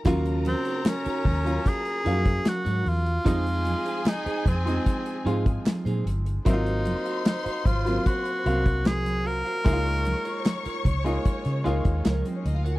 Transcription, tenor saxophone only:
X:1
M:4/4
L:1/8
Q:1/4=75
K:Ebdor
V:1 name="Tenor saxophone"
z C D2 A2 G F- | F2 E C2 z3 | E2 E F G2 A B- | B3 z4 z |]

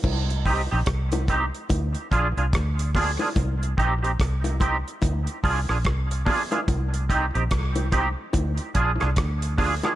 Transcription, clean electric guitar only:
X:1
M:4/4
L:1/16
Q:"Swing 16ths" 1/4=72
K:Cm
V:1 name="Clean electric guitar"
z2 [CEG] [CEG] z2 [CEG] z3 [DFA] [DFA] z2 [DFA] [DFA] | z2 [CEG] [CEG] z2 [CEG] z3 [DFA] [DFA] z2 [DFA] [DFA] | z2 [CEG] [CEG] z2 [CEG] z3 [DFA] [DFA] z2 [DFA] [DFA] |]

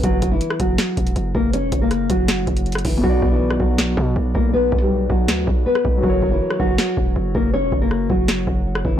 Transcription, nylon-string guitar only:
X:1
M:4/4
L:1/16
Q:1/4=160
K:F#phr
V:1 name="Nylon-string guitar"
[F,F]3 [E,E]3 [F,F]8 [^A,^A]2 | [Cc]3 [^A,^A]3 [F,F]8 [E,E]2 | [F,F]3 [E,E]3 [F,F]8 [^A,^A]2 | [B,B]3 [G,G]3 [F,F]6 [B,B]4 |
[F,F]3 [E,E]3 [F,F]8 [^A,^A]2 | [Cc]3 [^A,^A]3 [F,F]8 [E,E]2 |]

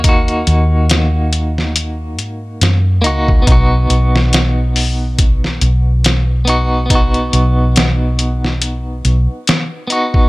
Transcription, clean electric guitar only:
X:1
M:4/4
L:1/8
Q:"Swing 16ths" 1/4=70
K:Bmix
V:1 name="Clean electric guitar"
[^A,DF]6- [A,DF] [A,DF] | [B,DF]6- [B,DF] [B,DF] | [B,DF]6- [B,DF] [B,DF] |]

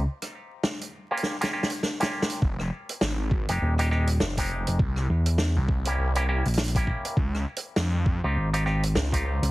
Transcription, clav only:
X:1
M:4/4
L:1/16
Q:"Swing 16ths" 1/4=101
K:Fm
V:1 name="Clav"
z6 z [B,DFG]2 [B,DFG] [B,DFG] z2 [B,DFG]3 | z6 z [A,CEG]2 [A,CEG] [A,CEG] z2 [A,CEG]3 | z6 z [B,D=EG]2 [B,DEG] [B,DEG] z2 [B,DEG]3 | z6 z [CEFG]2 [CEFG] [CEFG] z2 [CEFG]3 |]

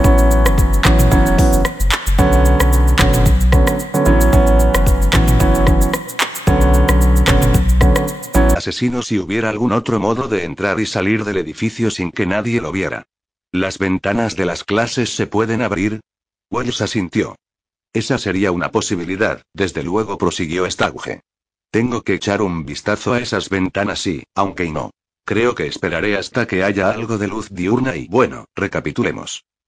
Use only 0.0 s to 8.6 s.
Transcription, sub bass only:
X:1
M:4/4
L:1/16
Q:"Swing 16ths" 1/4=112
K:Bm
V:1 name="Sub bass" clef=bass
A,,,3 F,,,3 A,,,2 F,,, E,,, z F,,, z F,,, z F,,, | B,,,3 B,,,3 F,,,2 B,,,3 z3 A,,,2 | A,,,3 F,,,3 A,,,2 F,,,4 z4 | B,,,3 B,,,3 F,,,2 B,,,3 z3 A,,,2 |]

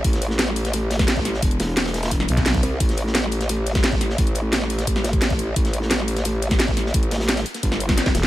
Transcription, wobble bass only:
X:1
M:4/4
L:1/8
Q:1/4=174
K:C
V:1 name="Wobble bass" clef=bass
A,,,8 | E,,,4- E,,, z2 C,, | A,,,8 | A,,,8 |
A,,,8 | A,,,3 z G,,,3 z |]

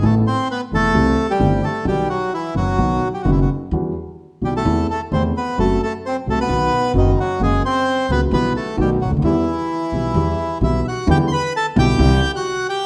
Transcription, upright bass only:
X:1
M:4/4
L:1/16
Q:1/4=130
K:Em
V:1 name="Upright bass" clef=bass
A,,,3/2 z4 z/2 E,,,3/2 z/2 C,,3/2 z2 z/2 G,,,3/2 z2 z/2 | B,,,3/2 z4 z/2 F,,,3/2 z/2 B,,,3/2 z2 z/2 F,,,3/2 z2 z/2 | E,,3/2 z4 z/2 B,,,3/2 z/2 E,,3/2 z2 z/2 E,,3/2 z2 z/2 | F,,,3/2 z4 z/2 C,,3/2 z/2 B,,,3/2 z2 z/2 F,,,3/2 z2 z/2 |
F,,,3/2 z4 z/2 ^C,,3/2 z/2 B,,,3/2 z2 z/2 B,,,3/2 z C,,/2 D,,/2 ^D,,/2 | E,,3/2 z4 z/2 B,,,3/2 z/2 E,,3/2 z2 z/2 B,,,3/2 z2 z/2 | E,,3/2 z4 z/2 B,,,3/2 z/2 C,,3/2 z6 z/2 |]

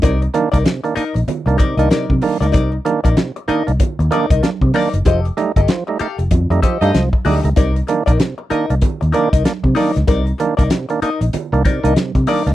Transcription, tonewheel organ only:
X:1
M:4/4
L:1/16
Q:"Swing 16ths" 1/4=96
K:Cdor
V:1 name="Tonewheel organ"
C, z [E,B,D] [B,D] C, [E,B,D] [B,D] z2 [E,B,D] C, [E,B,D] C, z [E,B,D] [B,D] | C, z [E,B,D] [B,D] C, z [E,B,D] [B,D] z2 [E,B,D] z [B,D] C, [E,B,D] z | F, z [G,A,E] [A,E] F, [G,A,E] [A,E] z2 [G,A,E] F, [G,A,E] F, z [G,A,E] [A,E] | C, z [E,B,D] [B,D] C, z [E,B,D] [B,D] z2 [E,B,D] z [B,D] C, [E,B,D] z |
C, z [E,B,D] [B,D] C, [E,B,D] [B,D] z2 [E,B,D] C, [E,B,D] C, z [E,B,D] [B,D] |]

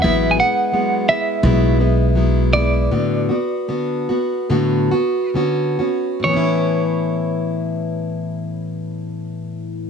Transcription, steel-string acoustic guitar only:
X:1
M:4/4
L:1/8
Q:1/4=73
K:A
V:1 name="Steel-string acoustic guitar"
[A,,F,G,B,E] [G,B,E] [F,G,B,E] [G,B,E] [A,,F,G,B,E] [G,B,E] [F,G,B,E] [G,B,E] | [A,,D,B,F] [B,F] [D,B,F] [B,F] [A,,D,B,F] [B,F] [D,B,CF] [B,CF] | [A,,E,B,CE]8 |]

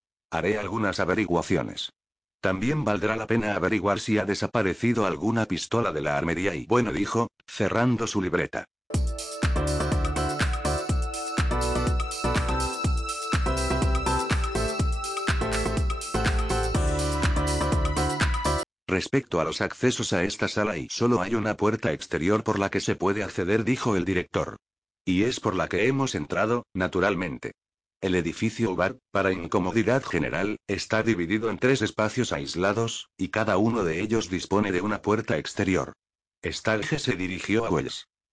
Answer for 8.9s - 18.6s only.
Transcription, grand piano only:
X:1
M:4/4
L:1/16
Q:1/4=123
K:Dmix
V:1 name="Grand piano"
z4 z [D,EFcd]2 [D,EFcd] [D,EFcd] z [D,EFcf] z3 [EFcd] z | z4 z [B,FABd]2 [B,FABd] z3 [B,FABd] [FA] [CGBca]2 z | z4 z [CGBce]2 [CGBce] [CGBce] z [CGBca] z3 [A,GAce] z | z4 z [A,GAce]2 [A,GAce] z3 [A,GAcf]3 [GAcf] z |
[D,EFcd]4- [D,EFcd] [D,EFcd]2 [D,EFcd] [D,EFcd] z [D,EFcf] z3 [EFcd] z |]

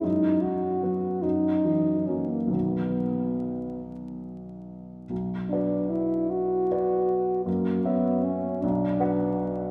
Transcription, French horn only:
X:1
M:6/8
L:1/16
Q:3/8=50
K:B
V:1 name="French horn"
D2 F4 D4 C A, | B,6 z6 | [K:Bm] z2 D2 E2 F6 | ^A,2 B,2 C2 D6 |]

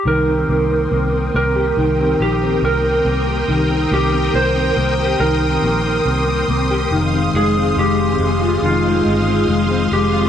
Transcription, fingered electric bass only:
X:1
M:4/4
L:1/8
Q:1/4=70
K:Cphr
V:1 name="Fingered electric bass" clef=bass
C,, C,, C,, C,, C,, B,,, C,, C,, | C,, C,, C,, C,, C,, B,,, C,, C,, | F,,, F,,, F,,, F,,, F,,, G,,, F,,, F,,, |]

